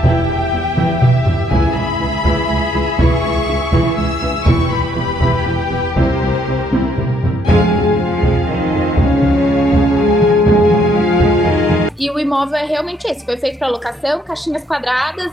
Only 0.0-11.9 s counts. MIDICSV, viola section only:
0, 0, Header, 1, 2, 480
1, 0, Start_track
1, 0, Tempo, 492207
1, 36, Time_signature, 3, 2, 24, 8
1, 4836, Tempo, 504626
1, 7236, Tempo, 494641
1, 11512, End_track
2, 0, Start_track
2, 0, Title_t, "Viola section"
2, 0, Program_c, 0, 48
2, 46, Note_on_c, 0, 64, 62
2, 48, Note_on_c, 0, 52, 52
2, 263, Note_off_c, 0, 64, 0
2, 265, Note_off_c, 0, 52, 0
2, 278, Note_on_c, 0, 52, 42
2, 281, Note_on_c, 0, 64, 39
2, 356, Note_off_c, 0, 52, 0
2, 359, Note_off_c, 0, 64, 0
2, 521, Note_on_c, 0, 64, 37
2, 524, Note_on_c, 0, 52, 40
2, 599, Note_off_c, 0, 64, 0
2, 602, Note_off_c, 0, 52, 0
2, 754, Note_on_c, 0, 64, 55
2, 757, Note_on_c, 0, 52, 52
2, 975, Note_off_c, 0, 64, 0
2, 977, Note_off_c, 0, 52, 0
2, 994, Note_on_c, 0, 52, 44
2, 996, Note_on_c, 0, 64, 42
2, 1072, Note_off_c, 0, 52, 0
2, 1074, Note_off_c, 0, 64, 0
2, 1236, Note_on_c, 0, 52, 49
2, 1236, Note_on_c, 0, 64, 51
2, 1314, Note_off_c, 0, 52, 0
2, 1314, Note_off_c, 0, 64, 0
2, 1478, Note_on_c, 0, 64, 64
2, 1479, Note_on_c, 0, 52, 62
2, 1698, Note_off_c, 0, 52, 0
2, 1698, Note_off_c, 0, 64, 0
2, 1719, Note_on_c, 0, 64, 40
2, 1721, Note_on_c, 0, 52, 41
2, 1797, Note_off_c, 0, 64, 0
2, 1799, Note_off_c, 0, 52, 0
2, 1954, Note_on_c, 0, 52, 43
2, 1957, Note_on_c, 0, 64, 46
2, 2032, Note_off_c, 0, 52, 0
2, 2035, Note_off_c, 0, 64, 0
2, 2197, Note_on_c, 0, 64, 62
2, 2200, Note_on_c, 0, 52, 62
2, 2418, Note_off_c, 0, 64, 0
2, 2420, Note_off_c, 0, 52, 0
2, 2444, Note_on_c, 0, 52, 47
2, 2446, Note_on_c, 0, 64, 46
2, 2522, Note_off_c, 0, 52, 0
2, 2524, Note_off_c, 0, 64, 0
2, 2674, Note_on_c, 0, 64, 55
2, 2675, Note_on_c, 0, 52, 53
2, 2752, Note_off_c, 0, 64, 0
2, 2753, Note_off_c, 0, 52, 0
2, 2921, Note_on_c, 0, 52, 66
2, 2923, Note_on_c, 0, 64, 65
2, 3139, Note_off_c, 0, 52, 0
2, 3140, Note_off_c, 0, 64, 0
2, 3161, Note_on_c, 0, 52, 50
2, 3164, Note_on_c, 0, 64, 42
2, 3240, Note_off_c, 0, 52, 0
2, 3242, Note_off_c, 0, 64, 0
2, 3399, Note_on_c, 0, 52, 42
2, 3400, Note_on_c, 0, 64, 47
2, 3477, Note_off_c, 0, 52, 0
2, 3478, Note_off_c, 0, 64, 0
2, 3632, Note_on_c, 0, 52, 67
2, 3635, Note_on_c, 0, 64, 64
2, 3855, Note_off_c, 0, 52, 0
2, 3857, Note_off_c, 0, 64, 0
2, 3872, Note_on_c, 0, 52, 54
2, 3873, Note_on_c, 0, 64, 50
2, 3950, Note_off_c, 0, 52, 0
2, 3951, Note_off_c, 0, 64, 0
2, 4107, Note_on_c, 0, 64, 57
2, 4110, Note_on_c, 0, 52, 58
2, 4185, Note_off_c, 0, 64, 0
2, 4188, Note_off_c, 0, 52, 0
2, 4343, Note_on_c, 0, 64, 68
2, 4345, Note_on_c, 0, 52, 61
2, 4571, Note_off_c, 0, 64, 0
2, 4572, Note_off_c, 0, 52, 0
2, 4590, Note_on_c, 0, 52, 47
2, 4591, Note_on_c, 0, 64, 47
2, 4668, Note_off_c, 0, 52, 0
2, 4669, Note_off_c, 0, 64, 0
2, 4829, Note_on_c, 0, 52, 41
2, 4831, Note_on_c, 0, 64, 43
2, 4905, Note_off_c, 0, 52, 0
2, 4907, Note_off_c, 0, 64, 0
2, 5069, Note_on_c, 0, 52, 55
2, 5069, Note_on_c, 0, 64, 57
2, 5290, Note_off_c, 0, 52, 0
2, 5290, Note_off_c, 0, 64, 0
2, 5305, Note_on_c, 0, 64, 47
2, 5309, Note_on_c, 0, 52, 51
2, 5381, Note_off_c, 0, 64, 0
2, 5385, Note_off_c, 0, 52, 0
2, 5546, Note_on_c, 0, 52, 46
2, 5546, Note_on_c, 0, 64, 46
2, 5622, Note_off_c, 0, 52, 0
2, 5622, Note_off_c, 0, 64, 0
2, 5789, Note_on_c, 0, 64, 60
2, 5791, Note_on_c, 0, 55, 55
2, 6015, Note_off_c, 0, 64, 0
2, 6016, Note_off_c, 0, 55, 0
2, 6027, Note_on_c, 0, 64, 44
2, 6029, Note_on_c, 0, 55, 41
2, 6103, Note_off_c, 0, 64, 0
2, 6105, Note_off_c, 0, 55, 0
2, 6272, Note_on_c, 0, 55, 40
2, 6275, Note_on_c, 0, 64, 39
2, 6349, Note_off_c, 0, 55, 0
2, 6351, Note_off_c, 0, 64, 0
2, 6514, Note_on_c, 0, 55, 56
2, 6514, Note_on_c, 0, 64, 53
2, 6739, Note_off_c, 0, 55, 0
2, 6739, Note_off_c, 0, 64, 0
2, 6758, Note_on_c, 0, 55, 38
2, 6759, Note_on_c, 0, 64, 42
2, 6834, Note_off_c, 0, 55, 0
2, 6835, Note_off_c, 0, 64, 0
2, 7009, Note_on_c, 0, 55, 46
2, 7012, Note_on_c, 0, 64, 48
2, 7085, Note_off_c, 0, 55, 0
2, 7088, Note_off_c, 0, 64, 0
2, 7235, Note_on_c, 0, 56, 82
2, 7235, Note_on_c, 0, 65, 68
2, 7459, Note_off_c, 0, 56, 0
2, 7479, Note_on_c, 0, 54, 40
2, 7557, Note_off_c, 0, 54, 0
2, 7966, Note_on_c, 0, 56, 54
2, 8187, Note_off_c, 0, 56, 0
2, 8212, Note_on_c, 0, 54, 45
2, 8289, Note_off_c, 0, 54, 0
2, 8456, Note_on_c, 0, 56, 51
2, 8533, Note_off_c, 0, 56, 0
2, 8643, Note_off_c, 0, 65, 0
2, 8691, Note_on_c, 0, 68, 64
2, 8693, Note_on_c, 0, 56, 61
2, 8911, Note_off_c, 0, 56, 0
2, 8930, Note_on_c, 0, 54, 48
2, 9007, Note_off_c, 0, 54, 0
2, 9416, Note_on_c, 0, 56, 63
2, 9633, Note_off_c, 0, 56, 0
2, 9650, Note_on_c, 0, 54, 47
2, 9728, Note_off_c, 0, 54, 0
2, 9889, Note_on_c, 0, 56, 55
2, 9967, Note_off_c, 0, 56, 0
2, 10132, Note_on_c, 0, 56, 70
2, 10349, Note_off_c, 0, 56, 0
2, 10372, Note_on_c, 0, 54, 51
2, 10450, Note_off_c, 0, 54, 0
2, 10847, Note_on_c, 0, 56, 72
2, 11065, Note_off_c, 0, 56, 0
2, 11083, Note_on_c, 0, 54, 55
2, 11161, Note_off_c, 0, 54, 0
2, 11320, Note_on_c, 0, 56, 67
2, 11398, Note_off_c, 0, 56, 0
2, 11512, Note_off_c, 0, 68, 0
2, 11512, End_track
0, 0, End_of_file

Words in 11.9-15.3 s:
e o imóvel é realmente esse, foi feito para locação, caixinhas quadradas